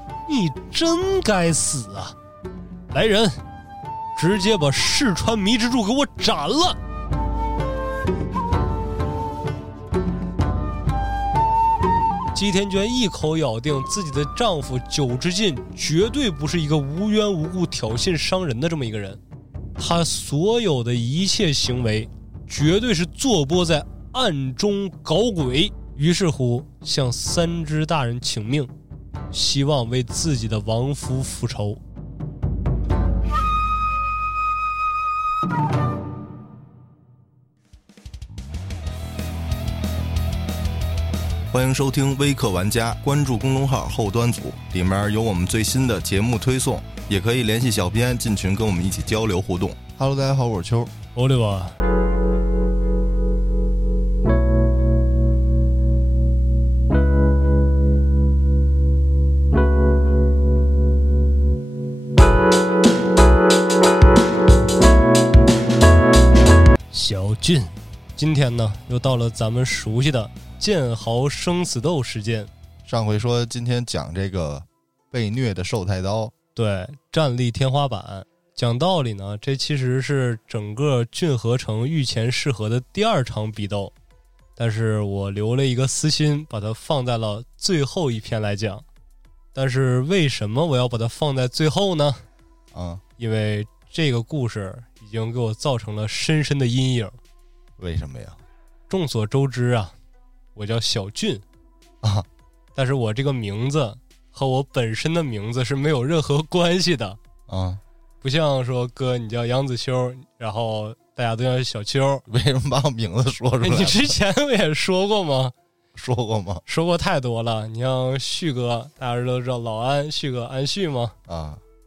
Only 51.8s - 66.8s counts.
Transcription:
Already playing: sub bass F#1, tine electric piano F#3 E4 G#4 A4 B4
54.24 sub bass B1, tine electric piano B2 A3 E4
54.29 tine electric piano C#5
56.90 sub bass C#2, tine electric piano C#3 G#3 E4
56.94 tine electric piano B4
59.52 sub bass C#2, tine electric piano C#3 A3 F#4
59.57 tine electric piano B4
62.17 sub bass F#1, tine electric piano F#3 E4 G#4 A4, kick, closed hi-hat
62.22 tine electric piano B4
62.52 closed hi-hat
62.84 snare, closed hi-hat
63.17 sub bass B1, tine electric piano F#3 E4 G#4 A4 B4, closed hi-hat
63.50 closed hi-hat
63.70 closed hi-hat
63.82 tine electric piano F#3 E4 G#4 A4, closed hi-hat
63.86 tine electric piano B4
64.02 kick
64.16 snare, closed hi-hat
64.48 kick, closed hi-hat
64.68 closed hi-hat
64.80 sub bass B1, tine electric piano B2 A3 E4, closed hi-hat
64.84 tine electric piano C#5
65.15 closed hi-hat
65.34 kick
65.48 snare, closed hi-hat
65.69 snare
65.81 sub bass E2, tine electric piano B2 A3 E4 C#5, closed hi-hat
66.13 sub bass B1, closed hi-hat
66.34 snare
66.46 sub bass E2, tine electric piano B2 A3 E4, closed hi-hat
66.51 tine electric piano C#5
66.66 kick

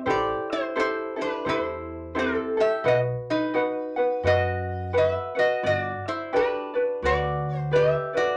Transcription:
0.06 upright bass A1, ukulele E4 G4 A4 C5
0.10 resonator guitar played with a steel bar G4 D5
0.52 resonator guitar played with a steel bar E4 C5
0.76 ukulele E4 G4 A4 C5, resonator guitar played with a steel bar E4
0.80 resonator guitar played with a steel bar C5
1.16 ukulele E4 G4 A4
1.21 resonator guitar played with a steel bar D4 B4
1.45 upright bass E2, ukulele E4 G4 A4 C5, resonator guitar played with a steel bar E4
1.49 resonator guitar played with a steel bar C5
2.15 resonator guitar played with a steel bar C4, ukulele E4 G4 A4 C5
2.19 resonator guitar played with a steel bar A4
2.57 ukulele E4 G4 A4, resonator guitar played with a steel bar G4 E5
2.84 upright bass B1, ukulele F#4 B4 D#5 F#5, resonator guitar played with a steel bar F#4
2.88 resonator guitar played with a steel bar D#5
3.30 resonator guitar played with a steel bar D#4 B4
3.54 ukulele F#4 B4 D#5 F#5
3.96 ukulele F#4 B4 F#5
4.23 upright bass F#2, ukulele F#4 B4 D#5 F#5, resonator guitar played with a steel bar F#4
4.27 resonator guitar played with a steel bar D#5
4.93 ukulele F#4 B4 F#5
4.98 resonator guitar played with a steel bar B4 D#5
5.09 resonator guitar played with a steel bar E5
5.35 ukulele F#4 B4 F#5, resonator guitar played with a steel bar F#4
5.39 resonator guitar played with a steel bar D#5
5.63 upright bass G1, ukulele F#4 D5, resonator guitar played with a steel bar F#4 D#5
5.78 resonator guitar played with a steel bar D5
6.08 resonator guitar played with a steel bar E4 C5
6.33 resonator guitar played with a steel bar D4 B4, ukulele F#4 G4 B4 D5
6.74 ukulele F#4 B4 D5
7.02 upright bass D2, ukulele F#4 B4 D5, resonator guitar played with a steel bar F#4 D5
7.58 resonator guitar played with a steel bar C5
7.71 ukulele G4 B4 D5
7.76 resonator guitar played with a steel bar G4 E5
8.13 ukulele F#4 B4 D5, resonator guitar played with a steel bar F#4
8.17 resonator guitar played with a steel bar D5

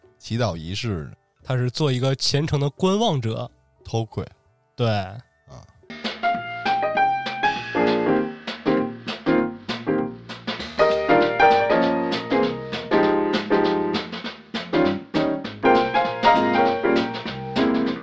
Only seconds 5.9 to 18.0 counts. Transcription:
Already playing: upright bass D#2
6.04 snare, hi-hat pedal
6.23 upright piano F5, snare
6.34 upright bass A#1, brush sweep, kick
6.65 upright piano G5, snare, hi-hat pedal
6.82 upright piano D#5
6.95 upright bass F1, upright piano G5, brush sweep, kick
7.25 snare, hi-hat pedal
7.43 upright piano G#5, kick, ride
7.56 upright bass A#1, brush sweep
7.75 upright piano F3 A#3 D4 G#4
7.86 snare, hi-hat pedal
8.06 upright piano D#3 A#3 C4 G4
8.16 upright bass D#2, brush sweep, kick
8.47 snare, hi-hat pedal
8.65 upright piano D#3 A#3 C4 G4, snare
8.77 upright bass A#1, brush sweep, kick
9.07 upright bass D2, snare, hi-hat pedal
9.26 upright piano D#3 A#3 C4 F4, snare
9.38 upright bass G1, brush sweep, kick
9.68 upright bass A#2, snare, hi-hat pedal
9.86 upright piano D#3 A#3 C4 G4
9.98 upright bass A#1, brush sweep, kick
10.29 snare, hi-hat pedal
10.47 snare
10.59 upright bass D#2, brush sweep, kick, snare, crash
10.78 upright piano G4 A#4 D#5, kick, crash
10.90 upright bass D2, hi-hat pedal
11.08 upright piano D#3 G3 D4 F4 A#4 D5 F5, snare
11.20 upright bass A#1, brush sweep, kick, snare
11.40 upright piano A#4 D5 G5
11.50 upright bass G#1, kick, snare, hi-hat pedal
11.60 upright piano D5
11.68 upright piano F3 A#3 C#4 A#4 D#5, muted upright bass stroke, snare
11.81 upright bass G1, brush sweep, kick, snare
12.11 upright bass A#1, kick, snare, hi-hat pedal
12.30 upright piano E3 A#3 C4 G#4, snare
12.42 upright bass C2, brush sweep, kick, snare
12.72 upright bass E2, kick, snare, hi-hat pedal
12.82 upright bass C2
12.91 upright bass A#1, upright piano F3 G#3 D#4 G4, snare
13.03 upright bass F2, brush sweep, kick, snare
13.33 upright bass G#2, kick, snare, hi-hat pedal
13.50 upright piano F3 G#3 D#4 G4, snare
13.63 upright bass G2, brush sweep, kick, snare
13.93 upright bass F2, kick, snare, hi-hat pedal
14.12 snare
14.24 upright bass D#2, brush sweep, kick, snare
14.54 upright bass F2, kick, snare, hi-hat pedal
14.72 upright piano D#3 G3 C#4 F4, snare
14.84 upright bass G2, brush sweep, snare
15.01 muted upright bass stroke
15.14 upright bass D#2, upright piano D#3 G3 C#4 D#4, snare, hi-hat pedal
15.32 muted upright bass stroke
15.44 upright bass G#1, brush sweep, kick, snare
15.63 upright piano C3 G#3 A#3 F4 A#4 C5 G5, kick
15.74 upright bass C2, kick, snare, hi-hat pedal
15.84 snare
15.93 upright piano C5 F5 G#5, muted upright bass stroke, snare
16.04 upright bass A#1, brush sweep, kick, snare
16.22 upright piano D#5 F5 A#5, snare, ride
16.34 upright bass G#1, upright piano C3 G#3 A#3 F4, hi-hat pedal
16.53 upright piano G5, snare
16.57 upright piano A#4 C#5
16.65 upright bass G1, brush sweep, kick, snare
16.83 upright piano C#3 G3 A#3 F4, muted upright bass stroke
16.95 upright bass A#1, kick, snare, hi-hat pedal
17.13 snare
17.25 upright bass C2, brush sweep, kick, snare
17.55 upright bass E2, upright piano C3 G#3 A#3 E4, snare, hi-hat pedal
17.74 snare
17.86 upright bass F2, brush sweep, kick, snare
17.95 upright bass D#2

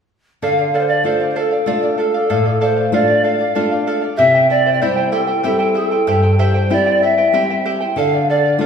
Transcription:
0.42 nylon-string guitar D3, charango A4 D5 F5, pan flute F5
0.59 charango D5 F5
0.74 charango A4 D5 F5, pan flute D5
0.78 pan flute C5
0.88 pan flute D5, charango D5 F5
1.04 nylon-string guitar A3 D4 F4, charango A4 D5 F5, pan flute C5
1.20 charango D5 F5
1.30 pan flute C5
1.36 charango A4 D5 F5, pan flute A4
1.51 charango D5 F5
1.66 nylon-string guitar A3 D4 F4, charango A4 D5 F5, pan flute A4
1.82 charango D5 F5
1.98 charango A4 D5 F5, pan flute A4
2.14 charango D5 F5
2.29 nylon-string guitar A2, charango A4 D5 F5
2.45 charango D5 F5
2.61 charango A4 D5 F5, pan flute C5
2.76 charango D5 F5
2.92 nylon-string guitar A3 D4 F4, charango A4 D5 F5, pan flute D5
3.08 charango D5 F5
3.24 charango A4 D5 F5, pan flute F5
3.39 charango D5 F5
3.55 nylon-string guitar A3 D4 F4, charango A4 D5 F5
3.71 charango D5 F5
3.87 charango A4 D5 F5
4.02 charango D5 F5
4.17 nylon-string guitar C3, charango E4 G4 C5 E5 G5, pan flute E5
4.34 charango E4 C5 G5
4.50 charango E4 C5 E5 G5, pan flute D5
4.66 charango E4 C5 G5
4.73 pan flute D5
4.82 nylon-string guitar G3 C4 E4, charango E4 G4 C5 E5 G5, pan flute C5
4.96 charango E4 C5 G5
5.12 charango E4 G4 C5 E5 G5, pan flute A4
5.27 charango E4 C5 G5
5.43 nylon-string guitar G3 C4 E4, charango E4 G4 C5 E5 G5, pan flute A4
5.59 charango E4 C5 G5
5.74 charango E4 C5 E5 G5, pan flute G#4
5.87 pan flute A4
5.91 charango E4 C5 G5
6.07 nylon-string guitar G2, charango E4 G4 C5 E5 G5
6.23 charango E4 C5 G5
6.39 charango E4 G4 C5 E5 G5, pan flute C5
6.54 charango E4 C5 G5
6.70 nylon-string guitar G3 C4 E4, charango E4 G4 C5 E5 G5, pan flute D5
6.86 charango E4 C5 G5
7.02 charango E4 C5 E5 G5, pan flute E5
7.18 charango E4 C5 G5
7.33 nylon-string guitar G3 C4 E4, charango E4 G4 C5 E5 G5
7.50 charango E4 C5 G5
7.65 charango E4 G4 C5 E5 G5
7.81 charango E4 C5 G5
7.96 nylon-string guitar D3, charango A4 D5 F5, pan flute F5
8.14 charango D5 F5
8.30 charango A4 D5 F5, pan flute D5
8.45 charango D5 F5
8.58 nylon-string guitar A3 D4 F4, charango A4 D5 F5, pan flute C5

